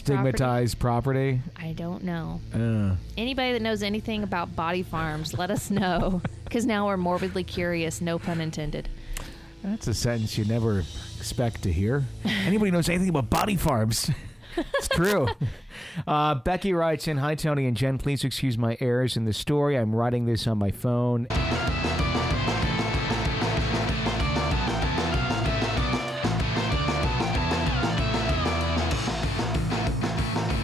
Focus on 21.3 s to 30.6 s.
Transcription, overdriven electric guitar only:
21.37 21.55 E5 loud
21.55 21.69 F5 loud
21.69 22.00 E5 loud
22.00 22.32 D5 loud
22.34 22.63 C5 loud
22.64 23.54 A4 medium
24.07 24.12 C5 medium
24.21 24.50 D5 medium
24.52 24.68 A5 loud
24.68 24.83 G5 loud
24.83 25.12 A5 loud
25.12 25.46 F5 loud
25.46 25.75 E5 medium
25.77 26.21 D5 medium
26.56 26.70 C5 medium
26.70 27.03 D5 medium
27.04 27.21 A5 loud
27.21 27.36 G5 loud
27.37 27.68 A5 loud
27.68 27.90 F5 loud
27.89 27.97 D5 medium
28.00 28.31 E5 medium
28.32 28.74 D5 medium

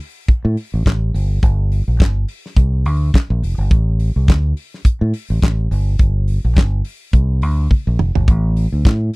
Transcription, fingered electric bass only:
0.29 muted fingered electric bass stroke soft
0.45 0.55 A2 loud
0.74 0.84 A1 medium
0.86 1.10 A1 medium
1.14 1.38 G1 loud
1.43 1.80 G1 loud
1.88 2.00 A#1 medium
2.00 2.24 G1 loud
2.57 2.86 C2 medium
2.86 3.10 D2 loud
3.30 3.41 A#1 loud
3.43 3.56 F1 medium
3.58 3.69 G1 medium
3.71 4.09 A1 loud
4.16 4.28 C2 medium
4.28 4.52 D2 medium
4.85 muted fingered electric bass stroke medium
5.01 5.12 A2 medium
5.30 5.41 A1 medium
5.43 5.67 A1 medium
5.71 5.95 G1 loud
6.00 6.37 G1 loud
6.45 6.57 A#1 medium
6.57 6.81 G1 loud
7.13 7.43 C2 medium
7.43 7.67 D2 loud
7.87 7.98 A#1 loud
8.00 8.13 F1 medium
8.16 8.26 G1 medium
8.28 8.65 A1 loud
8.72 8.83 D2 medium
8.85 9.09 A2 loud

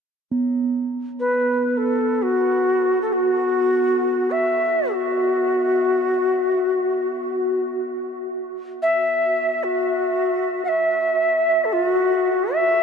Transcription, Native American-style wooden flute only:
1.20 1.68 B4 medium
1.68 1.79 B4 soft
1.77 2.24 A4 medium
2.22 3.01 F#4 medium
3.02 3.14 A4 medium
3.13 4.32 F#4 medium
4.31 4.94 E5 medium
4.92 7.60 F#4 medium
8.82 9.65 E5 medium
9.64 10.64 F#4 medium
10.65 11.66 E5 medium
10.65 10.69 F#5 medium
11.65 11.74 A4 medium
11.73 11.87 F4 medium
11.87 12.56 F#4 medium
12.54 12.83 E5 medium

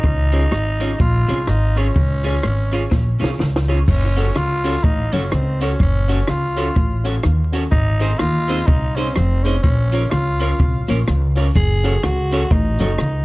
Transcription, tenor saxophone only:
0.00 1.00 D#4 loud
1.01 1.51 F4 loud
1.49 1.79 D#4 medium
1.78 3.69 C#4 loud
3.88 4.39 C#4 loud
4.37 4.86 F4 loud
4.84 5.14 D#4 medium
5.13 5.33 C#4 medium
5.32 5.61 C4 medium
5.62 5.79 C#4 medium
5.82 6.31 C#4 loud
6.30 7.05 F4 medium
7.72 8.21 D#4 loud
8.19 8.69 F4 loud
8.67 8.97 D#4 loud
8.96 9.16 C#4 medium
9.15 9.45 C4 medium
9.44 9.62 C#4 medium
9.63 10.13 C#4 medium
10.11 10.88 F4 medium
11.56 12.06 G#4 loud
12.04 12.53 F#4 medium
12.52 13.25 D#4 medium

